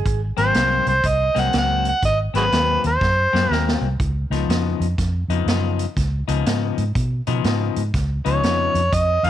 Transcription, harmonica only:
0, 0, Header, 1, 2, 480
1, 0, Start_track
1, 0, Tempo, 493016
1, 52, Time_signature, 4, 2, 24, 8
1, 9053, End_track
2, 0, Start_track
2, 0, Title_t, "Harmonica"
2, 0, Program_c, 0, 22
2, 377, Note_on_c, 0, 72, 89
2, 815, Note_off_c, 0, 72, 0
2, 859, Note_on_c, 0, 72, 95
2, 1044, Note_on_c, 0, 75, 119
2, 1059, Note_off_c, 0, 72, 0
2, 1357, Note_on_c, 0, 78, 107
2, 1371, Note_off_c, 0, 75, 0
2, 1510, Note_off_c, 0, 78, 0
2, 1537, Note_on_c, 0, 78, 106
2, 1802, Note_off_c, 0, 78, 0
2, 1835, Note_on_c, 0, 78, 93
2, 1979, Note_off_c, 0, 78, 0
2, 1997, Note_on_c, 0, 75, 100
2, 2130, Note_off_c, 0, 75, 0
2, 2305, Note_on_c, 0, 66, 68
2, 2305, Note_on_c, 0, 68, 68
2, 2305, Note_on_c, 0, 71, 97
2, 2366, Note_off_c, 0, 66, 0
2, 2383, Note_off_c, 0, 68, 0
2, 2739, Note_off_c, 0, 71, 0
2, 2800, Note_on_c, 0, 72, 88
2, 3433, Note_off_c, 0, 72, 0
2, 3433, Note_on_c, 0, 70, 88
2, 3700, Note_off_c, 0, 70, 0
2, 8046, Note_on_c, 0, 73, 92
2, 8698, Note_on_c, 0, 75, 116
2, 8712, Note_off_c, 0, 73, 0
2, 9014, Note_on_c, 0, 77, 105
2, 9028, Note_off_c, 0, 75, 0
2, 9053, Note_off_c, 0, 77, 0
2, 9053, End_track
0, 0, End_of_file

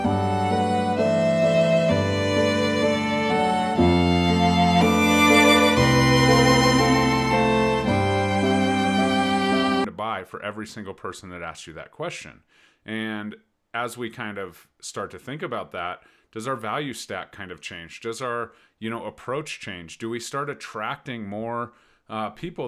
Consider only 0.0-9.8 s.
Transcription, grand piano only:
0, 0, Header, 1, 2, 480
1, 0, Start_track
1, 0, Tempo, 923077
1, 28, Time_signature, 4, 2, 24, 8
1, 1467, Tempo, 985222
1, 2907, Tempo, 1015228
1, 3387, Tempo, 1086957
1, 4735, End_track
2, 0, Start_track
2, 0, Title_t, "Grand piano"
2, 0, Program_c, 0, 0
2, 0, Control_c, 0, 64, 127
2, 23, Note_on_c, 0, 43, 73
2, 36, Control_c, 0, 64, 0
2, 119, Control_c, 0, 64, 127
2, 260, Note_off_c, 0, 43, 0
2, 262, Note_on_c, 0, 57, 47
2, 266, Note_on_c, 0, 74, 48
2, 267, Note_on_c, 0, 69, 44
2, 485, Note_off_c, 0, 57, 0
2, 487, Note_off_c, 0, 69, 0
2, 487, Note_off_c, 0, 74, 0
2, 511, Note_on_c, 0, 57, 52
2, 513, Note_on_c, 0, 69, 58
2, 515, Note_on_c, 0, 74, 57
2, 728, Note_off_c, 0, 57, 0
2, 730, Note_off_c, 0, 69, 0
2, 730, Note_off_c, 0, 74, 0
2, 743, Note_on_c, 0, 57, 51
2, 747, Note_on_c, 0, 69, 53
2, 747, Note_on_c, 0, 74, 62
2, 964, Note_off_c, 0, 57, 0
2, 966, Note_off_c, 0, 69, 0
2, 966, Note_off_c, 0, 74, 0
2, 984, Note_on_c, 0, 43, 65
2, 1217, Note_off_c, 0, 43, 0
2, 1227, Note_on_c, 0, 57, 58
2, 1232, Note_on_c, 0, 69, 50
2, 1233, Note_on_c, 0, 74, 58
2, 1448, Note_off_c, 0, 57, 0
2, 1450, Note_off_c, 0, 69, 0
2, 1451, Note_off_c, 0, 74, 0
2, 1469, Note_on_c, 0, 57, 58
2, 1472, Note_on_c, 0, 69, 52
2, 1472, Note_on_c, 0, 74, 64
2, 1681, Note_off_c, 0, 57, 0
2, 1682, Note_off_c, 0, 69, 0
2, 1683, Note_off_c, 0, 74, 0
2, 1706, Note_on_c, 0, 57, 55
2, 1706, Note_on_c, 0, 69, 49
2, 1710, Note_on_c, 0, 74, 58
2, 1919, Note_off_c, 0, 69, 0
2, 1920, Note_off_c, 0, 57, 0
2, 1922, Note_off_c, 0, 74, 0
2, 1935, Note_on_c, 0, 41, 84
2, 1944, Control_c, 0, 64, 0
2, 2021, Control_c, 0, 64, 127
2, 2176, Note_off_c, 0, 41, 0
2, 2184, Note_on_c, 0, 57, 55
2, 2187, Note_on_c, 0, 69, 56
2, 2189, Note_on_c, 0, 77, 62
2, 2416, Note_off_c, 0, 57, 0
2, 2417, Note_off_c, 0, 69, 0
2, 2418, Note_off_c, 0, 77, 0
2, 2440, Note_on_c, 0, 57, 71
2, 2441, Note_on_c, 0, 69, 59
2, 2441, Note_on_c, 0, 77, 73
2, 2655, Note_off_c, 0, 57, 0
2, 2655, Note_off_c, 0, 69, 0
2, 2655, Note_off_c, 0, 77, 0
2, 2671, Note_on_c, 0, 57, 70
2, 2673, Note_on_c, 0, 69, 67
2, 2674, Note_on_c, 0, 77, 69
2, 2888, Note_off_c, 0, 57, 0
2, 2889, Note_off_c, 0, 69, 0
2, 2889, Note_off_c, 0, 77, 0
2, 2902, Note_on_c, 0, 36, 70
2, 3135, Note_off_c, 0, 36, 0
2, 3142, Note_on_c, 0, 57, 57
2, 3143, Note_on_c, 0, 69, 60
2, 3145, Note_on_c, 0, 77, 68
2, 3367, Note_off_c, 0, 57, 0
2, 3367, Note_off_c, 0, 69, 0
2, 3369, Note_off_c, 0, 77, 0
2, 3386, Note_on_c, 0, 57, 60
2, 3387, Note_on_c, 0, 69, 61
2, 3388, Note_on_c, 0, 77, 68
2, 3601, Note_off_c, 0, 57, 0
2, 3602, Note_off_c, 0, 69, 0
2, 3602, Note_off_c, 0, 77, 0
2, 3619, Note_on_c, 0, 57, 53
2, 3619, Note_on_c, 0, 69, 46
2, 3622, Note_on_c, 0, 77, 58
2, 3844, Note_off_c, 0, 57, 0
2, 3844, Note_off_c, 0, 69, 0
2, 3845, Note_off_c, 0, 77, 0
2, 3865, Note_on_c, 0, 43, 76
2, 3872, Control_c, 0, 64, 0
2, 3969, Control_c, 0, 64, 127
2, 4103, Note_off_c, 0, 43, 0
2, 4105, Note_on_c, 0, 60, 49
2, 4109, Note_on_c, 0, 67, 53
2, 4111, Note_on_c, 0, 76, 53
2, 4333, Note_off_c, 0, 60, 0
2, 4335, Note_off_c, 0, 67, 0
2, 4336, Note_off_c, 0, 76, 0
2, 4352, Note_on_c, 0, 60, 59
2, 4353, Note_on_c, 0, 67, 55
2, 4354, Note_on_c, 0, 76, 60
2, 4572, Note_off_c, 0, 60, 0
2, 4572, Note_off_c, 0, 67, 0
2, 4573, Note_off_c, 0, 76, 0
2, 4588, Note_on_c, 0, 60, 55
2, 4590, Note_on_c, 0, 67, 59
2, 4593, Note_on_c, 0, 76, 60
2, 4735, Note_off_c, 0, 60, 0
2, 4735, Note_off_c, 0, 67, 0
2, 4735, Note_off_c, 0, 76, 0
2, 4735, End_track
0, 0, End_of_file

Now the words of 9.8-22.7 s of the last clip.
to buy for every single person that asks you that question. And as we kind of start to think about that, does our value stack kind of change? Does our you know approach change? Do we start attracting more uh, people